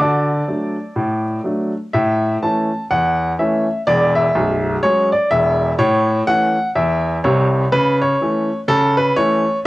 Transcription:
0.00 D3 F#4 D5 A5 D6
0.48 F#3 A3 D4
0.96 A2
1.44 F#3 A3 D4
1.93 A2 E5
2.42 E3 A3 C#4 A5
2.91 E2 F#5
3.39 E3 A3 C#4 E5
3.87 E1 E2 D5
4.15 E5
4.35 B0 B1
4.83 F#3 G#3 C#4 C#5
5.12 D5
5.31 E1 E2 E5
5.79 A2 C#5
6.27 E3 A3 C#4 F#5
6.75 E2 E5
7.24 C2 C3 C#5
7.72 C#3 B4
8.02 C#5
8.21 E3 A3 C#4
8.68 C#3 A4
8.97 B4
9.16 E3 A3 C#4 C#5

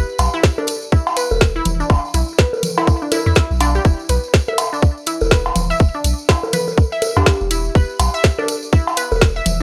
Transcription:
0.09 tambourine
0.18 B1, closed hi-hat, tambourine, cowbell
0.33 E4, tambourine
0.43 kick, snare, tambourine
0.58 D4, tambourine, low bongo
0.67 closed hi-hat, tambourine
0.82 tambourine
0.92 E4, kick, tambourine
1.07 tambourine, cowbell
1.17 B4, closed hi-hat, tambourine
1.31 E1, tambourine, low bongo
1.41 kick, snare, tambourine
1.56 E4, tambourine
1.65 E1, closed hi-hat, tambourine, low conga
1.80 D4, tambourine
1.90 E1, kick, tambourine, cowbell
2.05 tambourine
2.14 B1 E4, closed hi-hat, tambourine
2.28 tambourine
2.38 B4, kick, snare, tambourine
2.53 tambourine, low bongo
2.63 closed hi-hat, tambourine, low conga
2.77 E4, tambourine, cowbell, low bongo
2.87 kick, tambourine
3.02 D4, tambourine
3.12 E4, closed hi-hat, tambourine, low bongo
3.26 E2 E4, tambourine
3.35 E4, kick, snare, tambourine
3.51 B1, tambourine
3.60 D4, closed hi-hat, tambourine, cowbell
3.75 G4, tambourine
3.85 E1 E4, kick, tambourine
3.99 tambourine
4.09 B1 B4, closed hi-hat, tambourine
4.24 tambourine
4.34 kick, snare, tambourine
4.48 E5, tambourine, low bongo
4.58 closed hi-hat, tambourine, cowbell
4.73 D4, tambourine
4.82 kick, tambourine
4.98 tambourine
5.06 E4, closed hi-hat, tambourine
5.21 E1, tambourine, low bongo
5.31 B4, kick, snare, tambourine
5.46 tambourine, cowbell
5.56 E1, closed hi-hat, tambourine, low conga
5.70 E5, tambourine
5.80 E1, kick, tambourine
5.94 D4, tambourine
6.04 B1, closed hi-hat, tambourine
6.18 tambourine
6.29 E4, kick, snare, tambourine, cowbell
6.43 tambourine, low bongo
6.53 B4, closed hi-hat, tambourine, low conga
6.68 tambourine, low bongo
6.78 kick, tambourine
6.92 E5, tambourine
7.02 closed hi-hat, tambourine, low bongo
7.16 E2 D4 G4, tambourine, cowbell
7.26 G4, kick, snare, tambourine
7.41 E1, tambourine
7.51 E4, closed hi-hat, tambourine
7.64 tambourine
7.75 E1 B4, kick, tambourine
7.89 tambourine
8.00 B1, closed hi-hat, tambourine, cowbell
8.14 E5, tambourine
8.23 kick, snare, tambourine
8.38 D4, tambourine, low bongo
8.48 closed hi-hat, tambourine
8.63 tambourine
8.72 E4, kick, tambourine
8.87 tambourine, cowbell
8.97 B4, closed hi-hat, tambourine
9.12 E1, tambourine, low bongo
9.21 kick, snare, tambourine
9.36 E5, tambourine
9.46 E1, closed hi-hat, tambourine, low conga

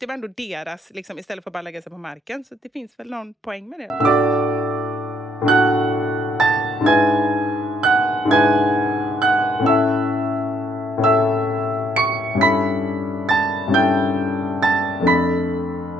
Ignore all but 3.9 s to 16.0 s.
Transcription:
Already playing: C#4 E4 A4 E5 F#5 E6 F#6
4.00 A2 D4 F#4 E6
4.05 A4 D5 D6
5.42 A2 D4
5.46 F#4 A4 F#5 F#6
6.40 A5 A6
6.81 G#2 D4 E4
6.86 B4 G#5 G#6
7.83 F#5 F#6
8.25 G#2 D4 E4
8.31 B4 G#5 G#6
9.22 F#5 F#6
9.59 A2 C#4
9.64 E4 A4 E5 E6
10.98 A2 C#4 E4
11.03 A4 E5 E6
11.96 C#6 C#7
12.35 G2 C#4
12.39 E4 A4 B5 B6
13.29 A5 A6
13.68 G2 C#4
13.72 E4 A4 G5 G6
14.63 A5 A6
15.00 F2 A3 D4
15.06 A4 B5 B6

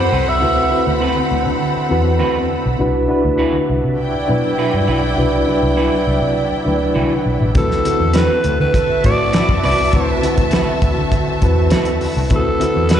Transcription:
Already playing: F#2 D3 F#3 C4 E4 F#4 A4 B4 C5 F#5 B5
0.11 C2 C4 F#4 B4
0.29 E5
0.41 D2 C4 E4 F#4 B4
0.71 C4 E4 F#4 B4
0.87 D2
1.00 C4 F#4 B4
1.31 D2
1.46 D3
1.76 muted fingered electric bass stroke
1.89 E2 C4 E4 F#4 B4
2.19 D2 C4 F#4 B4
2.66 B1
2.79 C2 C3 B3 D4 E4 F#4 B4
3.08 D4 E4 F#4 B4
3.25 D2
3.38 E4 F#4 B4
3.70 C2
3.84 C3
3.98 E4 D5 G5
4.15 muted fingered electric bass stroke
4.28 B2 F#3 D4 E4 B4
4.58 E4 F#4 B4
4.74 G2
4.87 B1 E4 F#4 B4
5.17 C2 D4 E4 F#4 B4
5.47 F#3 D4 E4 B4
5.63 C2
5.76 E4 F#4 B4
6.07 C2
6.22 C3
6.52 muted fingered electric bass stroke
6.65 D2 F#3 D4 E4 B4
6.94 C2 E4 F#4 B4
7.26 B1
7.41 A1
7.55 D2 D3 C4 E4 F#4 A4 B4, kick, closed hi-hat
7.71 snare
7.85 C4 E4 F#4 A4, closed hi-hat
8.00 E2
8.13 C4 F#4 B4, snare, closed hi-hat
8.18 B4
8.44 D2, closed hi-hat
8.60 D3 B4
8.74 F#4 E5 A5, kick, closed hi-hat
8.89 muted fingered electric bass stroke
9.03 A2 C4 E4 F#4 B4 D5, kick, closed hi-hat
9.33 C4 F#4 B4, snare, closed hi-hat
9.49 F#2, kick
9.62 C2 C4 F#4 B4 D5, open hi-hat
9.93 D2 C4 E4 F#4 B4, kick, closed hi-hat
10.23 C4 E4 F#4 B4, closed hi-hat
10.38 D2, kick, closed hi-hat
10.51 C4 F#4 B4, snare, closed hi-hat
10.82 D2, kick, closed hi-hat
10.98 D3
11.12 kick, closed hi-hat
11.28 muted fingered electric bass stroke
11.41 E2 C4 E4 F#4 B4, kick, closed hi-hat
11.70 D2 C4 F#4 B4, snare, closed hi-hat
11.85 closed hi-hat
12.01 open hi-hat
12.17 C2
12.30 D2 C4 E4 F#4 B4, kick, closed hi-hat
12.36 A4
12.60 C4 E4 F#4 B4, closed hi-hat
12.76 E2
12.89 C4 F#4 B4, snare, closed hi-hat
12.94 B4

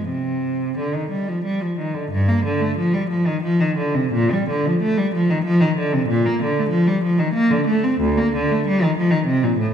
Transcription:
Already playing: G#3
0.09 C3
0.78 D3
0.94 D#3
1.10 G3
1.28 F3
1.44 G3
1.61 F3
1.79 D#3
1.94 D3
2.11 G2
2.29 A#3
2.45 D3
2.61 A3
2.77 F3
2.94 G3
3.10 F3
3.26 D#3
3.43 F3
3.60 D#3
3.77 D3
3.94 C3
4.13 A#2
4.33 G3
4.49 D3
4.66 F3
4.82 A3
4.98 G3
5.15 F3
5.30 D#3
5.45 F3
5.61 D#3
5.77 D3
5.93 C3
6.08 A#2
6.26 A#3
6.42 D3
6.59 A3
6.69 F3
6.87 G3
7.04 F3
7.18 D#3
7.34 A#3
7.51 D3
7.67 A3
7.84 C4
8.01 D2
8.18 A#3
8.35 D3
8.51 A3
8.67 G3
8.83 D#3
8.98 F3
9.11 D#3
9.26 C3
9.44 A#2
9.59 A2

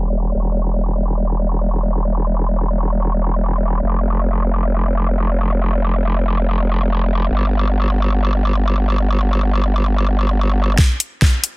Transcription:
Already playing: E1
0.35 E1
3.83 F1
7.30 G1
10.78 kick, snare
11.00 closed hi-hat
11.22 kick, snare
11.44 closed hi-hat

